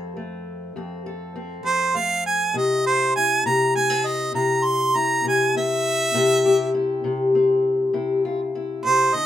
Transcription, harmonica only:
1.66 1.98 C5 loud
1.97 2.26 F5 medium
2.26 2.59 G#5 medium
2.57 2.86 D#5 medium
2.86 3.15 C5 medium
3.16 3.45 G#5 medium
3.46 3.75 A#5 medium
3.75 4.08 G#5 medium
4.06 4.34 D#5 medium
4.35 4.67 A#5 medium
4.65 4.99 C6 medium
4.97 5.25 A#5 medium
5.28 5.56 G#5 medium
5.57 6.72 E5 loud
8.85 9.17 C5 loud
9.15 9.26 D#5 loud

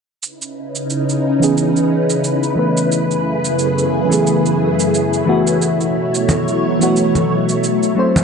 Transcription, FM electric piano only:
1.40 2.53 E3 medium
1.40 2.54 B3 medium
1.40 2.54 C#4 medium
1.44 2.55 G#4 medium
2.55 4.06 E3 medium
2.55 4.07 A3 medium
2.55 4.07 B3 medium
2.55 4.08 B4 medium
4.09 5.23 E3 medium
4.09 5.23 A3 medium
4.09 5.24 B3 medium
4.09 5.25 G#4 medium
5.26 6.76 E3 medium
5.26 6.77 A3 medium
5.26 6.77 B3 medium
5.26 6.78 F#4 medium
6.79 7.93 E3 medium
6.79 7.93 A3 medium
6.79 7.94 B3 medium
6.79 7.95 F#4 loud
7.95 8.23 F#3 medium
7.95 8.23 A3 medium
7.95 8.23 C4 medium
7.99 8.23 C5 medium

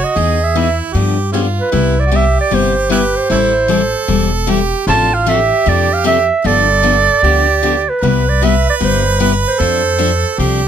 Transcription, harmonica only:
0.00 0.19 F#4 medium
0.17 0.59 G#4 medium
0.57 0.94 E4 medium
0.93 1.32 G4 medium
1.32 1.40 G#3 soft
1.32 1.41 C#4 soft
1.32 1.70 F4 medium
1.72 2.04 E4 medium
2.06 2.13 F#4 medium
2.12 2.90 G4 medium
2.91 2.97 B3 medium
2.91 3.00 E4 medium
2.91 3.28 G4 loud
3.30 3.37 A3 medium
3.30 3.39 C#4 medium
3.30 3.67 E4 medium
3.70 4.51 A4 medium
4.49 4.87 G4 loud
4.87 4.94 G#3 medium
4.87 4.95 C#4 medium
4.87 5.24 F4 medium
5.28 6.28 G4 medium
6.45 7.20 A4 loud
7.23 7.83 G4 medium
8.01 9.61 B4 loud
9.59 10.40 A4 loud
10.39 10.68 G4 medium

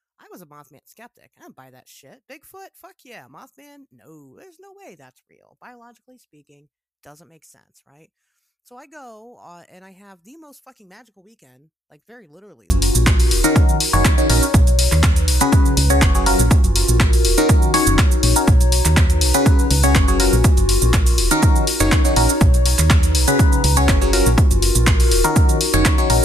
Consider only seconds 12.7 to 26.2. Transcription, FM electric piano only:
13.44 13.78 D#3 medium
13.44 13.78 C#4 medium
13.44 13.78 D#4 medium
13.44 13.78 F#4 medium
13.44 13.78 A#4 loud
13.93 14.15 D#3 loud
13.93 14.15 C#4 medium
13.93 14.15 D#4 medium
13.93 14.15 F#4 medium
13.93 14.15 C#5 loud
14.18 14.28 D#3 medium
14.18 14.28 C#4 medium
14.18 14.28 D#4 medium
14.18 14.28 F#4 medium
14.18 14.28 C#5 medium
14.30 14.45 C#4 medium
14.30 14.45 D#4 medium
14.30 14.45 F#4 medium
14.30 14.45 A#4 medium
15.41 15.74 C#3 medium
15.41 15.74 C#4 medium
15.41 15.74 F#4 medium
15.41 15.74 G#4 medium
15.41 15.74 B4 loud
15.90 16.12 C#3 medium
15.90 16.12 C#4 medium
15.90 16.12 F#4 medium
15.90 16.12 G#4 medium
15.90 16.12 C#5 loud
16.15 16.25 F#3 medium
16.15 16.25 C#4 medium
16.15 16.25 F#4 medium
16.15 16.25 G#4 medium
16.15 16.25 C#5 medium
16.26 16.42 F#3 medium
16.26 16.42 C#4 medium
16.26 16.42 F4 medium
16.26 16.42 F#4 medium
16.26 16.42 A#4 loud
17.38 17.71 D#3 medium
17.38 17.71 C#4 medium
17.38 17.71 D#4 medium
17.38 17.71 F#4 medium
17.38 17.71 A#4 loud
17.74 17.98 D#3 medium
17.74 17.98 C#4 medium
17.74 17.98 D#4 medium
17.74 17.98 F#4 medium
17.74 17.98 C#5 loud
18.36 18.46 C#4 medium
18.36 18.46 D#4 medium
18.36 18.46 F#4 medium
18.36 18.46 A#4 medium
19.34 19.68 C#3 medium
19.34 19.68 C#4 medium
19.34 19.68 F#4 medium
19.34 19.68 G#4 medium
19.34 19.68 B4 loud
19.84 20.05 C#3 loud
19.84 20.05 C#4 medium
19.84 20.05 F#4 medium
19.84 20.05 G#4 medium
19.84 20.05 C#5 loud
20.08 20.18 F#3 medium
20.08 20.18 C#4 medium
20.08 20.18 F#4 medium
20.08 20.18 G#4 medium
20.08 20.18 C#5 medium
20.20 20.35 F#3 medium
20.20 20.35 C#4 medium
20.20 20.35 F4 medium
20.20 20.35 F#4 medium
20.20 20.35 A#4 medium
21.31 21.65 D#3 medium
21.31 21.65 C#4 medium
21.31 21.65 D#4 medium
21.31 21.65 F#4 medium
21.31 21.65 A#4 loud
21.80 22.02 D#3 loud
21.80 22.02 C#4 medium
21.80 22.02 D#4 medium
21.80 22.02 F#4 medium
21.80 22.02 C#5 loud
22.05 22.15 D#3 medium
22.05 22.15 C#4 medium
22.05 22.15 D#4 medium
22.05 22.15 F#4 medium
22.05 22.15 C#5 medium
22.16 22.32 C#4 medium
22.16 22.32 D#4 medium
22.16 22.32 F#4 medium
22.16 22.32 A#4 loud
23.28 23.61 C#3 medium
23.28 23.61 C#4 medium
23.28 23.61 F#4 medium
23.28 23.61 G#4 medium
23.28 23.61 B4 loud
23.77 23.98 C#3 loud
23.77 23.98 C#4 medium
23.77 23.98 F#4 medium
23.77 23.98 G#4 medium
23.77 23.98 C#5 loud
24.01 24.11 F#3 medium
24.01 24.11 C#4 medium
24.01 24.11 F#4 medium
24.01 24.11 G#4 medium
24.01 24.11 C#5 medium
24.13 24.29 F#3 medium
24.13 24.29 C#4 medium
24.13 24.29 F4 medium
24.13 24.29 F#4 medium
24.13 24.29 A#4 loud
25.24 25.58 D#3 medium
25.24 25.58 C#4 medium
25.24 25.58 D#4 medium
25.24 25.58 F#4 medium
25.24 25.58 A#4 loud
25.74 25.95 D#3 medium
25.74 25.95 C#4 medium
25.74 25.95 D#4 medium
25.74 25.95 F#4 medium
25.74 25.95 C#5 loud
25.98 26.08 D#3 medium
25.98 26.08 C#4 medium
25.98 26.08 D#4 medium
25.98 26.08 F#4 medium
25.98 26.08 C#5 medium
26.10 26.25 C#4 medium
26.10 26.25 D#4 medium
26.10 26.25 F#4 medium
26.10 26.25 A#4 loud

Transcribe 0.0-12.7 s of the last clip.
I was a Mothman skeptic. I don't buy that shit. Bigfoot, fuck yeah. Mothman, no, there's no way that's real. Biologically speaking, doesn't make sense, right? So I go uh, and I have the most fucking magical weekend, like very literally,